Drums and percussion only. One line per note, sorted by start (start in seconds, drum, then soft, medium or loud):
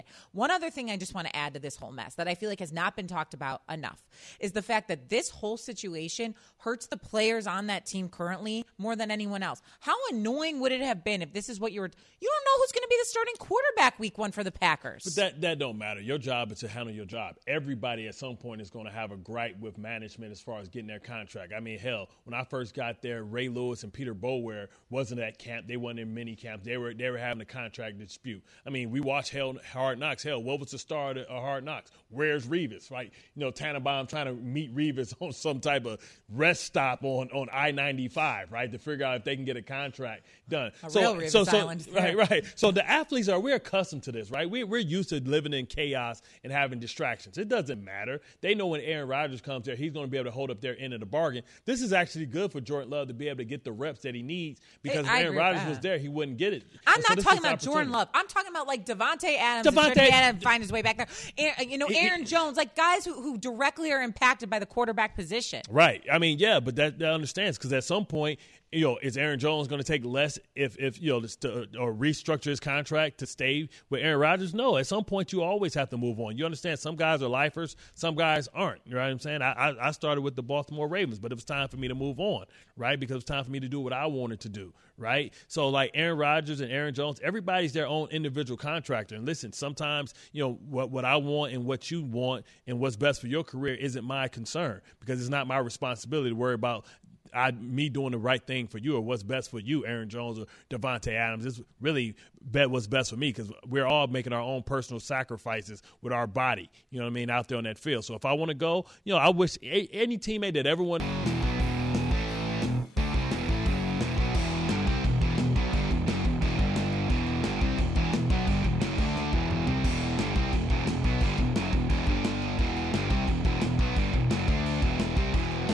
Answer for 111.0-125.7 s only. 111.26 snare loud
111.26 open hi-hat medium
111.43 kick loud
111.60 kick loud
111.60 open hi-hat medium
111.94 snare loud
111.94 open hi-hat medium
112.11 kick loud
112.28 open hi-hat medium
112.62 snare loud
112.62 open hi-hat medium
112.97 kick loud
112.97 open hi-hat medium
113.14 kick medium
113.31 snare loud
113.31 open hi-hat medium
113.49 kick loud
113.66 kick loud
113.66 open hi-hat medium
114.00 snare loud
114.00 open hi-hat medium
114.18 kick loud
114.35 kick loud
114.35 crash loud
114.35 crash medium
114.52 crash medium
114.69 snare loud
114.69 crash medium
114.87 kick loud
114.87 crash medium
115.05 kick loud
115.05 crash medium
115.21 kick loud
115.21 crash medium
115.38 snare loud
115.38 crash loud
115.56 kick loud
115.56 crash medium
115.73 kick loud
115.73 crash medium
115.91 kick medium
115.91 crash medium
116.08 snare loud
116.08 crash loud
116.25 kick loud
116.25 crash medium
116.42 kick loud
116.42 crash medium
116.59 kick loud
116.59 crash medium
116.76 snare loud
116.76 crash medium
116.93 crash medium
117.10 kick loud
117.10 crash medium
117.26 crash medium
117.44 snare loud
117.44 crash medium
117.61 kick loud
117.61 crash medium
117.78 kick loud
117.78 crash medium
117.95 kick loud
117.95 crash medium
118.13 snare loud
118.13 crash medium
118.30 kick loud
118.30 crash medium
118.47 kick loud
118.47 crash loud
118.64 kick medium
118.64 crash medium
118.81 snare loud
118.81 crash loud
118.98 kick loud
118.98 crash loud
119.16 snare medium
119.33 kick loud
119.51 mid tom medium
119.67 floor tom loud
119.84 kick loud
119.84 crash loud
119.84 crash medium
120.01 crash medium
120.19 snare loud
120.19 crash medium
120.36 kick loud
120.36 crash medium
120.53 kick medium
120.53 crash medium
120.70 kick loud
120.70 crash medium
120.87 snare loud
120.87 crash loud
121.04 kick loud
121.04 crash medium
121.21 kick loud
121.21 crash loud
121.38 kick medium
121.38 crash medium
121.56 snare loud
121.56 crash medium
121.73 kick loud
121.73 crash medium
121.90 kick loud
121.90 crash medium
122.06 kick loud
122.06 crash medium
122.24 snare loud
122.24 crash medium
122.42 crash medium
122.59 kick loud
122.59 crash medium
122.77 crash medium
122.94 snare loud
122.94 crash medium
123.10 kick loud
123.10 crash medium
123.28 kick medium
123.28 crash medium
123.45 kick loud
123.45 crash medium
123.61 snare loud
123.61 crash loud
123.79 kick loud
123.79 crash medium
123.96 kick loud
123.96 crash medium
124.14 kick medium
124.14 crash medium
124.31 snare loud
124.31 crash loud
124.48 kick loud
124.48 crash medium
124.66 crash loud
124.82 kick loud
124.82 crash medium
124.99 snare loud
124.99 crash medium
125.17 kick loud
125.17 crash medium
125.34 kick loud
125.34 crash medium
125.51 crash medium
125.69 snare loud
125.69 crash medium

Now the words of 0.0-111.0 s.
Mm-hmm. One other thing I just want to add to this whole mess that I feel like has not been talked about enough is the fact that this whole situation hurts the players on that team currently more than anyone else. How annoying would it have been if this is what you were? You don't know who's going to be the starting quarterback week one for the Packers. But that that don't matter. Your job is to handle your job. Everybody at some point is going to have a gripe with management as far as getting their contract. I mean, hell, when I first got there, Ray Lewis and Peter Wasn't at camp. They weren't in mini camp. They were they were having a contract dispute. I mean, we watched Hell Hard Knocks. Hell, what was the star of Hard Knocks? Where's Revis? Right? You know, Tannenbaum trying to meet Revis on some type of rest stop on on I ninety five, right, to figure out if they can get a contract done. A so, real Revis so, so, Island. Right, right. So the athletes are we're accustomed to this, right? We, we're used to living in chaos and having distractions. It doesn't matter. They know when Aaron Rodgers comes there, he's going to be able to hold up their end of the bargain. This is actually good for Jordan Love to be able to get the reps that he needs because hey, Aaron Rodgers was there, he wouldn't get it. I'm not talking about Jordan Love. I'm talking about like Davante Adams. Davante Adams find his way back there. Aaron, uh, you know, Aaron Jones, like guys who, who directly are impacted by the quarterback position. Right. I mean, yeah, but that, that understands because at some point you know, is Aaron Jones going to take less if, if you know, to, or restructure his contract to stay with Aaron Rodgers? No. At some point, you always have to move on. You understand? Some guys are lifers, some guys aren't. You know what I'm saying? I, I, started with the Baltimore Ravens, but it was time for me to move on, right? Because it was time for me to do what I wanted to do, right? So, like Aaron Rodgers and Aaron Jones, everybody's their own individual contractor. And listen, sometimes, you know, what, what I want and what you want and what's best for your career isn't my concern because it's not my responsibility to worry about I me doing the right thing for you or what's best for you, Aaron Jones or Davante Adams. It's really bet what's best for me because we're all making our own personal sacrifices with our body. You know what I mean out there on that field. So if I want to go, you know, I wish any teammate that ever wanted